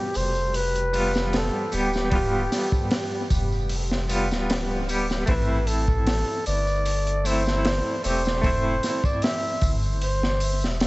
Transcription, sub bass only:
0.16 F1
1.73 D1
3.31 F1
4.31 D1
5.29 A1
6.47 G1
8.05 E1
9.62 G1
10.62 E1

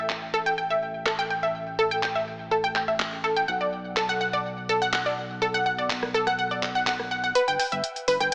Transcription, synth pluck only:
0.34 A4
0.46 G5
0.58 G5
0.70 E5
1.06 A4
1.19 G5
1.30 G5
1.43 E5
1.79 A4
1.91 G5
2.03 G5
2.16 E5
2.51 A4
2.64 G5
2.76 G5
2.88 E5
3.24 A4
3.37 G5
3.48 F#5
3.61 D5
3.97 A4
4.09 F#5
4.21 F#5
4.33 D5
4.69 A4
4.82 F#5
4.93 F#5
5.06 D5
5.42 A4
5.54 F#5
5.66 F#5
5.78 D5
6.14 A4
6.27 F#5
6.39 F#5
6.51 D5
6.75 F#5
6.87 F#5
7.11 F#5
7.24 F#5
7.35 B4
7.48 G5
7.60 G5
7.72 E5
8.08 B4
8.20 G5

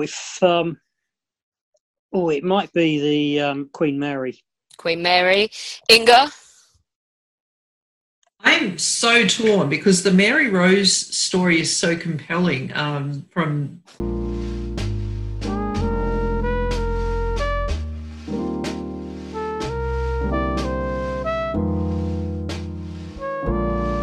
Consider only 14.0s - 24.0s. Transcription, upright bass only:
Already playing: A#1
14.77 G#1
15.74 F1
17.69 D#2
19.63 C2
21.54 F2
23.16 muted upright bass stroke
23.46 A#1

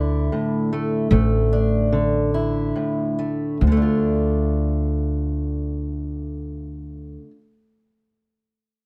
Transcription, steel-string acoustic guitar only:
Already playing: D2 D3 A3 D4 E4
0.32 A2
0.73 A3
1.11 D2 A3
1.53 D4
1.92 D3
2.34 E4
2.76 A2
3.19 A3
3.62 D2
3.67 D3
3.72 A3
3.77 D4
3.82 F4

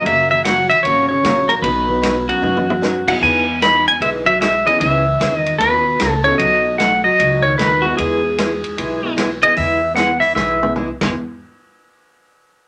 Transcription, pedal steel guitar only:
0.06 E5
0.31 E5
0.45 F#5
0.69 E5
0.83 C#5
1.09 C#5
1.49 A#4
1.62 B4
2.29 F#4
3.08 F#5
3.23 G#5
3.63 B5
3.88 G#5
4.02 E5
4.26 E5
4.41 E5
4.67 D#5
4.80 E5
5.36 D#5
5.59 B4
6.11 A4
6.24 C#5
6.38 D#5
6.78 F#5
7.04 D#5
7.42 C#5
7.58 B4
7.82 F#4
7.97 G#4
9.43 D#5
9.57 E5
9.96 F#5
10.20 E5
10.35 E5

